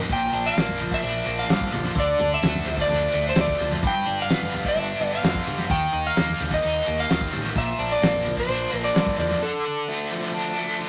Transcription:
Already playing: overdriven electric guitar D#3 G3 A#3 D#4
0.09 picked electric bass A#1, overdriven electric guitar A#2, electric slide guitar G5, kick, closed hi-hat
0.32 picked electric bass A#1, overdriven electric guitar D4, closed hi-hat
0.46 electric slide guitar F5
0.56 picked electric bass A#1, overdriven electric guitar A#3, snare, closed hi-hat
0.69 high conga
0.80 overdriven electric guitar F3, closed hi-hat, low conga
0.91 electric slide guitar E5, kick
1.02 picked electric bass A#1, overdriven electric guitar D4, closed hi-hat
1.26 picked electric bass A#1, overdriven electric guitar A#3, closed hi-hat
1.39 electric slide guitar F5
1.49 picked electric bass G2, overdriven electric guitar D3, electric slide guitar F5, snare, closed hi-hat
1.61 kick
1.72 picked electric bass A#1, overdriven electric guitar F3, closed hi-hat, low conga
1.84 high conga
1.95 picked electric bass D2, overdriven electric guitar D3, kick, closed hi-hat
2.00 electric slide guitar D5
2.19 picked electric bass D2, overdriven electric guitar D4, closed hi-hat, high conga, low conga
2.34 electric slide guitar E5
2.42 picked electric bass D2, overdriven electric guitar A3, snare, closed hi-hat, low conga
2.55 high conga
2.65 picked electric bass D2, overdriven electric guitar F3, closed hi-hat, low conga
2.77 electric slide guitar D5, kick
2.89 picked electric bass D2, overdriven electric guitar D4, closed hi-hat, high conga
3.12 picked electric bass D2, overdriven electric guitar A3, closed hi-hat
3.29 electric slide guitar C5
3.35 picked electric bass D2, overdriven electric guitar D3, snare, closed hi-hat
3.41 electric slide guitar D5
3.48 kick
3.59 picked electric bass D2, overdriven electric guitar F3, snare, closed hi-hat, low conga
3.72 high conga
3.83 picked electric bass G1, overdriven electric guitar G2, kick, closed hi-hat
3.87 electric slide guitar G5
4.06 picked electric bass G1, overdriven electric guitar D4, closed hi-hat
4.22 electric slide guitar F5
4.29 picked electric bass G1, overdriven electric guitar B3, snare, closed hi-hat
4.42 high conga
4.54 overdriven electric guitar G3, closed hi-hat, low conga
4.65 electric slide guitar E5, kick
4.75 picked electric bass G1, overdriven electric guitar D4, closed hi-hat
5.00 picked electric bass G1, overdriven electric guitar B3, closed hi-hat
5.15 electric slide guitar F5
5.23 picked electric bass F2, overdriven electric guitar D3, electric slide guitar F5, snare, closed hi-hat
5.35 kick
5.46 picked electric bass G1, overdriven electric guitar G3, closed hi-hat, low conga
5.58 high conga
5.70 picked electric bass D#2, overdriven electric guitar D#3, electric slide guitar G5, kick, closed hi-hat
5.92 picked electric bass D#2, overdriven electric guitar D#4, closed hi-hat
6.07 electric slide guitar F5
6.16 picked electric bass D#2, overdriven electric guitar A#3, snare, closed hi-hat
6.29 high conga
6.40 picked electric bass D#2, overdriven electric guitar G3, closed hi-hat, low conga
6.51 electric slide guitar D#5, kick
6.63 picked electric bass D#2, overdriven electric guitar D#4, closed hi-hat
6.86 picked electric bass D#2, overdriven electric guitar A#3, closed hi-hat
7.00 electric slide guitar F5
7.10 picked electric bass D#2, overdriven electric guitar D#3, electric slide guitar F5, snare, closed hi-hat
7.21 kick
7.33 picked electric bass A1, overdriven electric guitar G3, closed hi-hat, low conga
7.56 picked electric bass A#1, overdriven electric guitar A#2, electric slide guitar E5, kick, closed hi-hat
7.79 picked electric bass A#1, overdriven electric guitar D4, closed hi-hat
7.92 electric slide guitar D5
8.01 picked electric bass A#1, overdriven electric guitar A#3, snare, closed hi-hat
8.15 high conga
8.25 overdriven electric guitar F3, closed hi-hat, low conga
8.37 electric slide guitar C5, kick
8.47 picked electric bass A#1, overdriven electric guitar D4, closed hi-hat
8.71 picked electric bass A#1, overdriven electric guitar A#3, closed hi-hat
8.84 electric slide guitar D5
8.95 picked electric bass G2, overdriven electric guitar D3, snare, closed hi-hat
9.07 kick, snare
9.18 picked electric bass E2, overdriven electric guitar F3, electric slide guitar D5, closed hi-hat, low conga
9.31 high conga
9.41 overdriven electric guitar D3, electric slide guitar A4
9.65 overdriven electric guitar D4
9.88 overdriven electric guitar A3
10.11 overdriven electric guitar F3
10.34 overdriven electric guitar D4
10.58 overdriven electric guitar A3
10.81 overdriven electric guitar D3

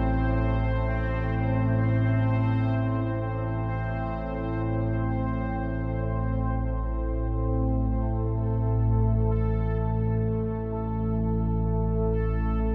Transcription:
Already playing: synth drone A1 A2, synth texture C4 C5
7.92 synth drone A1 A2, synth texture A3 A4

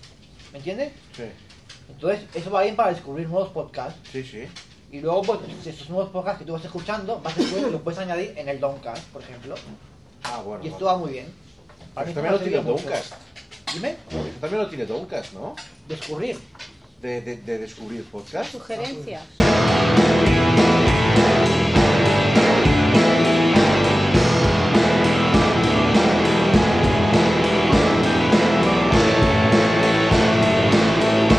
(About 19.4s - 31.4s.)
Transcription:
Already playing: distorted electric guitar E2 E3, transistor combo organ B4 E5 G#5
19.40 picked electric bass E1
19.65 transistor combo organ B4 E5 G#5, ride
19.97 transistor combo organ B4 E5 G#5, snare, ride
20.26 picked electric bass E2, distorted electric guitar E3 E4, transistor combo organ B4 E5 G#5, kick, ride
20.57 transistor combo organ B4 E5 F#5, snare, ride
20.85 picked electric bass A1, distorted electric guitar A2 A3, transistor combo organ B4 E5, kick, ride
20.89 transistor combo organ G#5
21.14 picked electric bass E1, distorted electric guitar E2 E3, transistor combo organ B4 E5 G#5, snare, ride
21.43 picked electric bass E1, distorted electric guitar E2, transistor combo organ B4 E5 G#5, ride
21.73 picked electric bass G1, distorted electric guitar G2 G3, transistor combo organ B4 E5 G#5, kick, snare, ride
22.03 transistor combo organ B4 E5 G#5, ride
22.34 picked electric bass A#1, distorted electric guitar A#2 A#3, transistor combo organ B4 E5 G#5, snare, ride
22.63 picked electric bass D2, distorted electric guitar D3 D4, transistor combo organ B4 E5 G#5, kick, ride
22.93 picked electric bass E2, distorted electric guitar E3 E4, transistor combo organ B4 E5 G#5, snare, ride
23.24 transistor combo organ B4 E5 G#5, ride
23.52 picked electric bass G1, distorted electric guitar G2 G3, transistor combo organ B4 E5 G#5, snare, ride
23.84 transistor combo organ B4 E5 G#5, ride
24.12 picked electric bass E1, distorted electric guitar E2 B2 E3, transistor combo organ G#4 B4 E5, kick, snare, crash
24.42 picked electric bass E1, transistor combo organ G#4 B4 C#5, kick, ride
24.72 picked electric bass E1, distorted electric guitar E2 B2 E3, transistor combo organ G#4 B4 E5, snare, ride
25.02 distorted electric guitar E2 B2 E3, transistor combo organ G#4 B4 E5, ride
25.15 transistor combo organ E4
25.32 picked electric bass E1, distorted electric guitar E2 B2 E3, transistor combo organ D4 G#4 B4 E5, kick, snare, ride
25.56 transistor combo organ E4
25.63 picked electric bass D2, transistor combo organ G#4 B4 E5, ride
25.75 transistor combo organ D4
25.92 picked electric bass E1, distorted electric guitar E2 B2 E3, transistor combo organ G#4 B4 E5, snare, ride
25.96 transistor combo organ G3
26.22 picked electric bass E1, distorted electric guitar E2 B2 E3, transistor combo organ G#4 B4 E5, ride
26.35 transistor combo organ G3
26.53 picked electric bass E1, distorted electric guitar E2 B2 E3, transistor combo organ G#3 G#4 B4 E5, kick, snare, ride
26.81 transistor combo organ G#4 B4 E5, kick, ride
27.12 picked electric bass E1, distorted electric guitar E2 B2 E3, transistor combo organ G#4 B4 E5, snare, ride
27.41 picked electric bass E1, distorted electric guitar E2 B2 E3, transistor combo organ G#4 B4 D5, ride
27.70 picked electric bass E1, distorted electric guitar E2 B2 E3, transistor combo organ C#4 G#4 B4 D5, kick, snare, ride
27.74 transistor combo organ D4
27.87 transistor combo organ E4
28.00 transistor combo organ G#4 B4 E5, ride
28.06 transistor combo organ G4
28.20 transistor combo organ B4
28.30 picked electric bass E1, distorted electric guitar E2 B2 E3, transistor combo organ G#4 B4 E5, snare, ride
28.52 transistor combo organ E5
28.59 picked electric bass B1, distorted electric guitar E2 B2, transistor combo organ G#4 B4 C#5
28.63 distorted electric guitar E3, transistor combo organ D5, ride
28.89 picked electric bass A1, distorted electric guitar A2 E3 A3, transistor combo organ A4 C#5 E5, kick
28.93 transistor combo organ A4 C#5, snare, crash
29.21 picked electric bass A1, transistor combo organ A4 C#5 F#5, kick, ride
29.49 picked electric bass A1, distorted electric guitar A2 E3 A3, transistor combo organ A4 C#5 E5, snare, ride
29.79 distorted electric guitar A2 E3 A3, transistor combo organ A4 C#5 F#5, ride
30.08 picked electric bass A1, distorted electric guitar A2 E3 A3, transistor combo organ A4 C#5 F#5, kick
30.12 snare, ride
30.39 picked electric bass F#1, transistor combo organ A4 C#5 E5, ride
30.68 picked electric bass A1, distorted electric guitar A2 E3 A3, transistor combo organ A4 C#5 E5
30.72 snare, ride
30.98 picked electric bass A1, distorted electric guitar A2 E3 A3, transistor combo organ A4 C#5 E5, ride
31.28 picked electric bass A1, distorted electric guitar A2 E3 A3, transistor combo organ A4 C#5 E5, kick, snare, ride

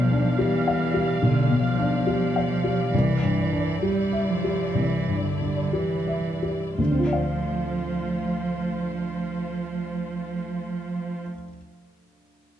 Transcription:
Already playing: upright piano B1 B2, cello F3, string section G3 D5 F5
0.11 upright piano D4
0.38 cello E3, upright piano G4
0.68 upright piano F5
0.94 upright piano G4
1.22 upright piano B1, cello D3
1.50 upright piano B2
1.64 cello F3
1.79 upright piano D4
2.07 upright piano G4
2.36 upright piano F5
2.64 upright piano G4
2.93 upright piano C2, cello E3, string section G3 E4
3.22 upright piano G2
3.51 upright piano D4
3.82 cello G3, upright piano G4
4.12 upright piano E5
4.29 cello F3
4.44 upright piano G4
4.75 upright piano C2, cello E3
5.08 upright piano G2
5.24 cello D3
5.41 upright piano D4
5.73 cello E3, upright piano G4
6.07 upright piano E5
6.42 upright piano G4
6.78 upright piano D2, cello F3, string section A3 F4 C5
6.85 upright piano D3
6.91 upright piano C4
6.99 upright piano F4
7.06 upright piano D5
7.13 upright piano F5

